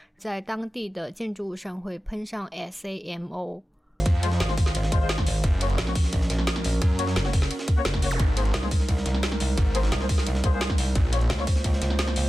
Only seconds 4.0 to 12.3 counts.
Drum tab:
RD |x-x-x-x-x-x-x-x-|x-xxx-x-x-x-xxx-|x-x-x-x-x-x-x-x-|x-xxx-x-x-x-xxx-|
HH |x-x-x-o-x-x-x-o-|x-x-x-o-x-x-x-o-|x-x-x-o-x-x-x-o-|x-x-x-o-x-x-x-o-|
SD |---ooo-o-o--oo--|----oo-o-ooooo--|---ooo-o-o--oo--|----oo-o-ooooo--|
BD |o-----o---o--o--|o-----o-o-------|o-----o---o--o--|o-----o-o-------|

RD |x-x-x-x-x-x-x-x-|x-xxx-x-x-x-xxx-|
HH |x-x-x-o-x-x-x-o-|x-x-x-o-x-x-x-o-|
SD |---ooo-o-o--oo--|----oo-o-ooooo--|
BD |o-----o---o--o--|o-----o-o-------|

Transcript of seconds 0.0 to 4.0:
在当地的建筑物上会喷上 SAMO。